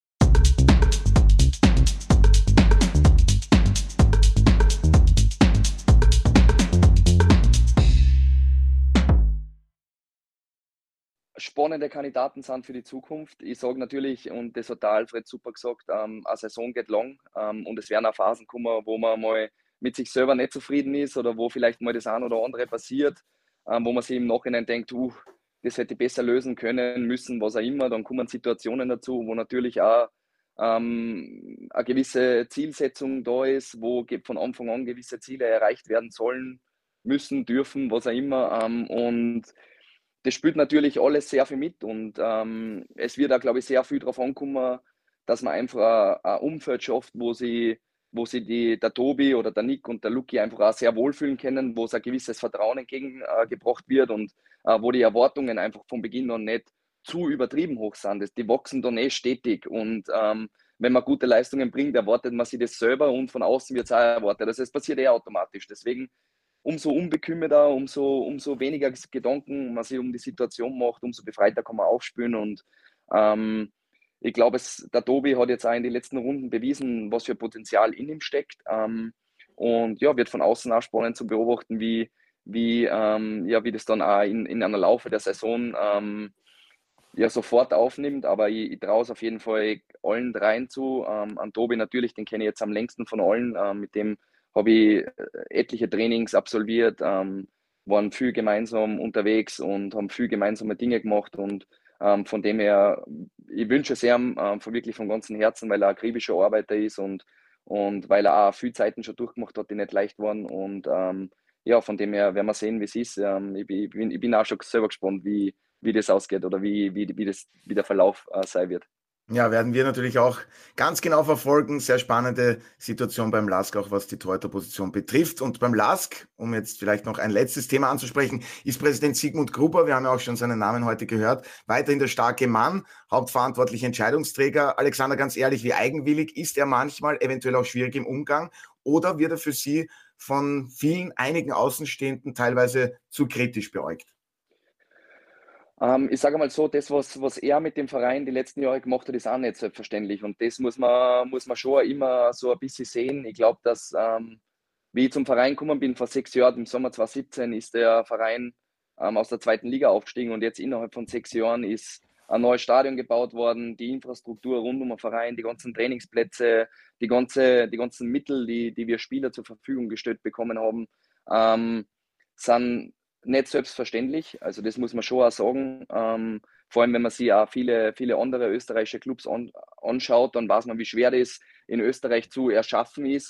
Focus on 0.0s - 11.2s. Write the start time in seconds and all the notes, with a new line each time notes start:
0.21 C2, kick, closed hi-hat, shaker
0.35 cross-stick, closed hi-hat, shaker
0.45 open hi-hat, shaker
0.59 C2, closed hi-hat, shaker
0.69 kick, snare, closed hi-hat, shaker
0.82 cross-stick, closed hi-hat, shaker
0.92 open hi-hat, shaker
1.06 G1, shaker
1.16 kick, closed hi-hat, shaker
1.30 closed hi-hat, shaker
1.39 C2, open hi-hat, shaker
1.53 closed hi-hat, shaker
1.63 kick, snare, closed hi-hat, shaker
1.77 C2, closed hi-hat, shaker
1.87 open hi-hat, shaker
2.00 shaker
2.10 G1, kick, closed hi-hat, shaker
2.24 cross-stick, closed hi-hat, shaker
2.34 open hi-hat, shaker
2.48 G1, closed hi-hat, shaker
2.58 kick, snare, closed hi-hat, shaker
2.71 cross-stick, closed hi-hat, shaker
2.81 snare, open hi-hat, shaker
2.95 D2, shaker
3.05 kick, closed hi-hat, shaker
3.18 closed hi-hat, shaker
3.28 G1, open hi-hat, shaker
3.42 closed hi-hat, shaker
3.52 kick, snare, closed hi-hat, shaker
3.66 G1, closed hi-hat, shaker
3.76 open hi-hat, shaker
3.89 shaker
3.99 G#1, kick, closed hi-hat, shaker
4.13 cross-stick, closed hi-hat, shaker
4.23 open hi-hat, shaker
4.36 G#1, closed hi-hat, shaker
4.46 kick, snare, closed hi-hat, shaker
4.60 cross-stick, closed hi-hat, shaker
4.70 open hi-hat, shaker
4.84 D#2, shaker
4.94 kick, closed hi-hat, shaker
5.07 closed hi-hat, shaker
5.17 G#1, open hi-hat, shaker
5.31 closed hi-hat, shaker
5.41 kick, snare, closed hi-hat, shaker
5.55 G#1, closed hi-hat, shaker
5.65 open hi-hat, shaker
5.78 shaker
5.88 A#1, kick, closed hi-hat, shaker
6.02 cross-stick, closed hi-hat, shaker
6.12 open hi-hat, shaker
6.25 A#1, kick, closed hi-hat, shaker
6.35 kick, snare, closed hi-hat, shaker
6.49 cross-stick, closed hi-hat, shaker
6.59 snare, open hi-hat, shaker
6.73 F2, closed hi-hat, shaker
6.83 kick, closed hi-hat, shaker
6.96 closed hi-hat, shaker
7.06 F2, open hi-hat, shaker
7.20 cross-stick, closed hi-hat, shaker
7.30 kick, snare, closed hi-hat, shaker
7.44 A#1, closed hi-hat, shaker
7.54 open hi-hat, shaker
7.67 shaker
7.77 C2, kick, crash
8.95 snare
9.09 kick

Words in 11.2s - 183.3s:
spannende Kandidaten sind für die Zukunft. Ich sage natürlich, und das hat der Alfred super gesagt, ähm, eine Saison geht lang ähm, und es werden auch Phasen kommen, wo man mal mit sich selber nicht zufrieden ist oder wo vielleicht mal das eine oder andere passiert, ähm, wo man sich im Nachhinein denkt, uh, das hätte ich besser lösen können, müssen, was auch immer. Dann kommen Situationen dazu, wo natürlich auch ähm, eine gewisse Zielsetzung da ist, wo von Anfang an gewisse Ziele erreicht werden sollen, müssen, dürfen, was auch immer. Ähm, und das spielt natürlich alles sehr viel mit und ähm, es wird da, glaube ich, sehr viel darauf ankommen, dass man einfach ein, Umfeld schafft, wo sie, wo sie die, der Tobi oder der Nick und der Luki einfach auch sehr wohlfühlen können, wo es ein gewisses Vertrauen entgegengebracht wird und äh, wo die Erwartungen einfach von Beginn an nicht zu übertrieben hoch sind. Die wachsen dann eh stetig und ähm, wenn man gute Leistungen bringt, erwartet man sich das selber und von außen wird es auch erwartet. Also es passiert eh automatisch. Deswegen umso unbekümmerter, umso, umso weniger Gedanken man sich um die Situation macht, umso befreiter kann man aufspüren und ähm, ich glaube, der Tobi hat jetzt auch in den letzten Runden bewiesen, was für Potenzial in ihm steckt. Ähm, und ja, wird von außen auch spannend zu beobachten, wie, wie, ähm, ja, wie das dann auch in, in einer Laufe der Saison ähm, ja, sofort aufnimmt. Aber ich, ich traue es auf jeden Fall allen dreien zu. Ähm, an Tobi natürlich, den kenne ich jetzt am längsten von allen. Ähm, mit dem habe ich äh, etliche Trainings absolviert, ähm, waren viel gemeinsam unterwegs und haben viel gemeinsame Dinge gemacht und ähm, von dem her, ich wünsche es ihm ähm, wirklich von ganzem Herzen, weil er ein akribischer Arbeiter ist und, und weil er auch viel Zeiten schon durchgemacht hat, die nicht leicht waren. Und ähm, ja, von dem her werden wir sehen, wie es ist. Ähm, ich, bin, ich bin auch schon selber gespannt, wie, wie das ausgeht oder wie, wie, wie, das, wie der Verlauf äh, sein wird. Ja, werden wir natürlich auch ganz genau verfolgen. Sehr spannende Situation beim Lask, auch was die Torhüterposition betrifft. Und beim Lask, um jetzt vielleicht noch ein letztes Thema anzusprechen, ist Präsident Sigmund Gruber, wir haben ja auch schon seinen Namen heute gehört, weiterhin der starke Mann, hauptverantwortliche Entscheidungsträger. Alexander, ganz ehrlich, wie eigenwillig ist er manchmal, eventuell auch schwierig im Umgang? Oder wird er für Sie von vielen, einigen Außenstehenden teilweise zu kritisch beäugt? Ähm, ich sage mal so, das, was, was er mit dem Verein die letzten Jahre gemacht hat, ist auch nicht selbstverständlich. Und das muss man, muss man schon immer so ein bisschen sehen. Ich glaube, dass, ähm, wie ich zum Verein gekommen bin vor sechs Jahren, im Sommer 2017, ist der Verein ähm, aus der zweiten Liga aufgestiegen und jetzt innerhalb von sechs Jahren ist ein neues Stadion gebaut worden, die Infrastruktur rund um den Verein, die ganzen Trainingsplätze, die, ganze, die ganzen Mittel, die, die wir Spieler zur Verfügung gestellt bekommen haben, ähm, sind nicht selbstverständlich. Also das muss man schon auch sagen. Ähm, vor allem, wenn man sich auch viele, viele andere österreichische Clubs an, anschaut, dann weiß man, wie schwer das in Österreich zu erschaffen ist.